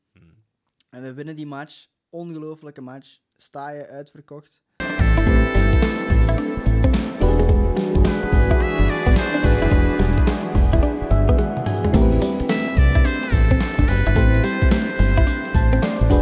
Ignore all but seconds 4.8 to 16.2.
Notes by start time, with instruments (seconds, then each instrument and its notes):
Already playing: synth keys C4 E4 G4 B4, muted trumpet C5
4.90 clean electric guitar D4
4.99 fingered electric bass A1, muted trumpet A4, muted clean electric guitar stroke, kick, open hi-hat
5.17 fingered electric bass G1, clean electric guitar E4, closed hi-hat
5.26 fingered electric bass A1, clean electric guitar A3, synth keys C4 E4 G4 B4, kick, closed hi-hat
5.55 fingered electric bass G1, clean electric guitar G3, snare, closed hi-hat
5.73 muted clean electric guitar stroke, kick, closed hi-hat
5.82 clean electric guitar A3, snare, clap, closed hi-hat
6.10 fingered electric bass A1, muted clean electric guitar stroke, kick, open hi-hat
6.29 clean electric guitar E4, closed hi-hat
6.38 clean electric guitar D4, closed hi-hat
6.57 muted fingered electric bass stroke
6.66 fingered electric bass A1, muted clean electric guitar stroke, closed hi-hat
6.84 clean electric guitar C4, kick, closed hi-hat
6.93 clean electric guitar A3, snare, clap, closed hi-hat
7.20 fingered electric bass E1, synth keys D4 F#4 G4 B4, muted clean electric guitar stroke, open hi-hat
7.29 synth keys G#4
7.40 clean electric guitar G#3, closed hi-hat
7.49 analog synth pad E3 D4 F#4 G#4, clean electric guitar G#3, kick, closed hi-hat
7.77 clean electric guitar G3, snare, closed hi-hat
7.95 fingered electric bass G1, muted clean electric guitar stroke, kick, closed hi-hat
8.05 clean electric guitar G#3, muted trumpet B4, snare, clap, closed hi-hat
8.23 muted clean electric guitar stroke, muted fingered electric bass stroke
8.33 fingered electric bass G#1, kick, open hi-hat
8.51 clean electric guitar E4, kick, closed hi-hat
8.60 clean electric guitar D4, muted trumpet E5, closed hi-hat
8.79 fingered electric bass G1, muted clean electric guitar stroke
8.88 muted trumpet D5, closed hi-hat
9.06 fingered electric bass G#1, clean electric guitar B3, kick, closed hi-hat
9.16 muted trumpet C5, snare, clap, closed hi-hat
9.34 clean electric guitar D4
9.43 fingered electric bass G#1, synth keys D4 F#4 G#4 B4, muted trumpet B4, muted clean electric guitar stroke, kick, open hi-hat
9.62 fingered electric bass F#1, clean electric guitar E4, closed hi-hat
9.71 fingered electric bass E1, clean electric guitar G#3, kick, closed hi-hat
9.99 fingered electric bass E1, clean electric guitar G3, snare, closed hi-hat
10.17 muted clean electric guitar stroke, kick, closed hi-hat
10.27 clean electric guitar G#3, snare, clap, closed hi-hat
10.55 fingered electric bass E1, muted clean electric guitar stroke, kick, open hi-hat
10.73 clean electric guitar E4, kick, closed hi-hat
10.83 clean electric guitar D4, closed hi-hat
11.02 muted fingered electric bass stroke
11.11 fingered electric bass G1, synth keys E5, muted clean electric guitar stroke, closed hi-hat
11.29 clean electric guitar B3, kick, closed hi-hat
11.38 clean electric guitar G#3, synth keys F#5, closed hi-hat, high tom
11.57 mid tom
11.66 synth keys G#5, muted clean electric guitar stroke, mid tom, open hi-hat
11.85 clean electric guitar G#3, closed hi-hat, floor tom
11.93 fingered electric bass A1, clean electric guitar A3, synth keys C4 E4 G4 A#4, kick, closed hi-hat, crash, tambourine
12.02 synth keys B4
12.12 closed hi-hat
12.22 clean electric guitar G3, closed hi-hat, tambourine
12.40 muted clean electric guitar stroke, muted fingered electric bass stroke, closed hi-hat
12.49 clean electric guitar A3, muted trumpet E5, snare, clap, closed hi-hat, tambourine
12.67 muted clean electric guitar stroke, closed hi-hat
12.77 fingered electric bass C2, muted trumpet D5, kick, open hi-hat
12.95 clean electric guitar E4, kick, closed hi-hat
13.05 clean electric guitar D4, muted trumpet C5, closed hi-hat, tambourine
13.23 muted clean electric guitar stroke, closed hi-hat
13.32 fingered electric bass A1, muted trumpet A4, kick, closed hi-hat, tambourine
13.51 clean electric guitar C4, kick, closed hi-hat
13.60 snare, clap, closed hi-hat, tambourine
13.78 fingered electric bass G1, clean electric guitar D4, kick, closed hi-hat
13.88 fingered electric bass F#1, muted trumpet B4, muted clean electric guitar stroke, open hi-hat, tambourine
14.06 fingered electric bass G1, clean electric guitar E4, closed hi-hat
14.15 fingered electric bass A1, clean electric guitar A3, synth keys C4 E4 G4 C5, kick, closed hi-hat, tambourine
14.34 closed hi-hat
14.43 clean electric guitar G3, muted trumpet C5, closed hi-hat, tambourine
14.62 muted clean electric guitar stroke, muted fingered electric bass stroke, kick, closed hi-hat
14.71 clean electric guitar A3, muted trumpet C5, snare, clap, closed hi-hat, tambourine
14.90 closed hi-hat
14.99 fingered electric bass G1, muted clean electric guitar stroke, open hi-hat
15.17 clean electric guitar E4, kick, closed hi-hat
15.27 clean electric guitar D4, closed hi-hat, tambourine
15.45 closed hi-hat
15.55 fingered electric bass A1, synth keys A5, muted clean electric guitar stroke, kick, closed hi-hat, tambourine
15.73 clean electric guitar C4, closed hi-hat
15.82 clean electric guitar A3, synth keys D5, snare, clap, closed hi-hat, tambourine
16.01 fingered electric bass A1, closed hi-hat
16.10 fingered electric bass E1, synth keys D4 F#4 G#4 B4, muted clean electric guitar stroke, kick, open hi-hat, tambourine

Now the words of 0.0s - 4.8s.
Hmm. En we winnen die match. Ongelooflijke match. Sta je uitverkocht.